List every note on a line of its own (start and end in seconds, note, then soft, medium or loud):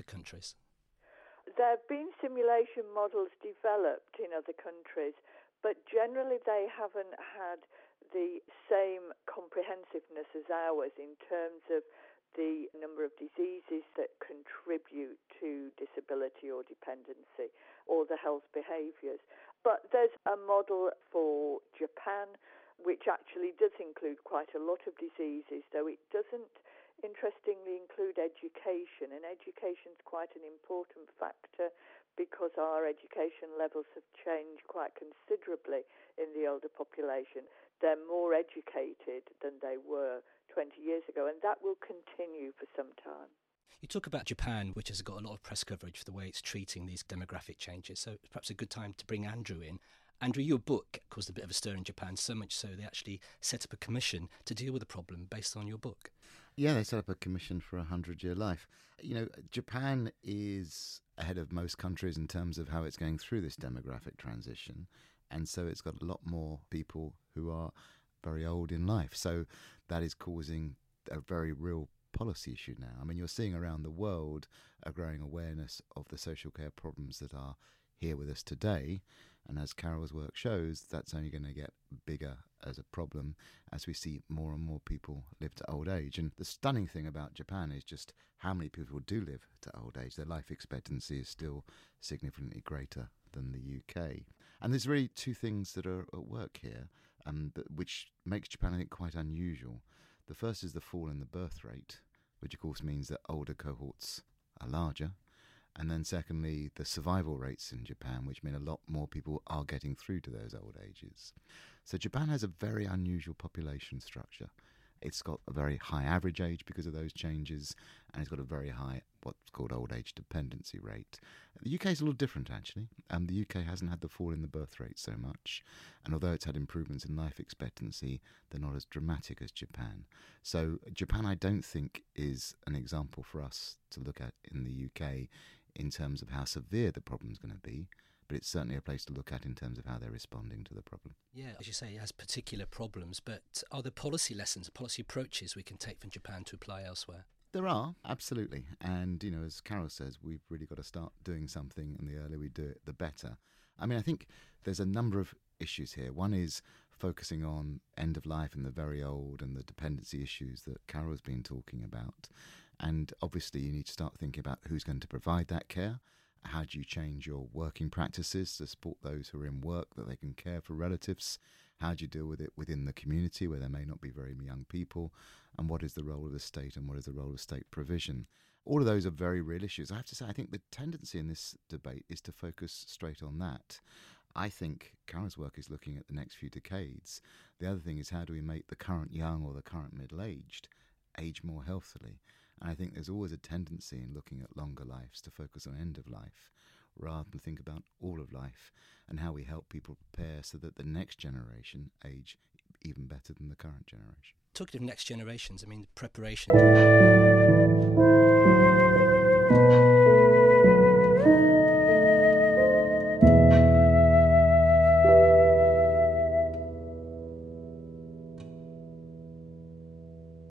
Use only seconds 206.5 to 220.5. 206.53 209.45 A2 soft
206.53 207.65 D5 medium
207.00 207.77 F#3 soft
207.48 208.26 E3 soft
207.97 208.76 E4 soft
207.97 209.51 C5 medium
208.45 209.28 F#3 soft
208.96 209.49 C5 soft
209.49 213.18 B2 soft
209.49 211.26 B4 medium
210.06 211.00 A3 soft
210.64 211.62 F#3 soft
211.25 212.28 D#4 soft
211.25 213.19 D#5 soft
211.88 212.96 A3 soft
212.57 213.22 C5 soft
213.20 216.50 E2 soft
213.20 216.50 B2 soft
213.20 216.48 E5 soft
215.04 218.32 G4 soft
215.04 218.35 B4 soft
215.08 218.36 E5 soft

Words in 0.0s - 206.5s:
countries? There have been simulation models developed in other countries, but generally they haven't had the same comprehensiveness as ours in terms of the number of diseases that contribute to disability or dependency or the health behaviours. But there's a model for Japan which actually does include quite a lot of diseases, though it doesn't interestingly include education. And education is quite an important factor because our education levels have changed quite considerably in the older population. They're more educated than they were 20 years ago, and that will continue for some time. You talk about Japan, which has got a lot of press coverage for the way it's treating these demographic changes. So it's perhaps a good time to bring Andrew in. Andrew, your book caused a bit of a stir in Japan, so much so they actually set up a commission to deal with the problem based on your book. Yeah, they set up a commission for a hundred year life. You know, Japan is ahead of most countries in terms of how it's going through this demographic transition. And so it's got a lot more people who are very old in life. So that is causing a very real policy issue now. I mean, you're seeing around the world a growing awareness of the social care problems that are here with us today. And as Carol's work shows, that's only going to get bigger as a problem as we see more and more people live to old age. And the stunning thing about Japan is just how many people do live to old age. Their life expectancy is still significantly greater than the UK. And there's really two things that are at work here, um, which makes Japan, I think, quite unusual. The first is the fall in the birth rate, which of course means that older cohorts are larger. And then, secondly, the survival rates in Japan, which mean a lot more people are getting through to those old ages. So, Japan has a very unusual population structure. It's got a very high average age because of those changes, and it's got a very high what's called old age dependency rate. The UK is a little different actually. Um, the UK hasn't had the fall in the birth rate so much, and although it's had improvements in life expectancy, they're not as dramatic as Japan. So Japan, I don't think, is an example for us to look at in the UK in terms of how severe the problem is going to be but it's certainly a place to look at in terms of how they're responding to the problem. Yeah, as you say, it has particular problems, but are there policy lessons, policy approaches we can take from Japan to apply elsewhere? There are, absolutely. And, you know, as Carol says, we've really got to start doing something, and the earlier we do it, the better. I mean, I think there's a number of issues here. One is focusing on end of life and the very old and the dependency issues that Carol's been talking about. And obviously, you need to start thinking about who's going to provide that care how do you change your working practices to support those who are in work that they can care for relatives? How do you deal with it within the community where there may not be very young people? And what is the role of the state and what is the role of state provision? All of those are very real issues. I have to say, I think the tendency in this debate is to focus straight on that. I think Carol's work is looking at the next few decades. The other thing is how do we make the current young or the current middle aged age more healthily? And I think there's always a tendency in looking at longer lives to focus on end of life rather than think about all of life and how we help people prepare so that the next generation age even better than the current generation. Talking of next generations, I mean, preparation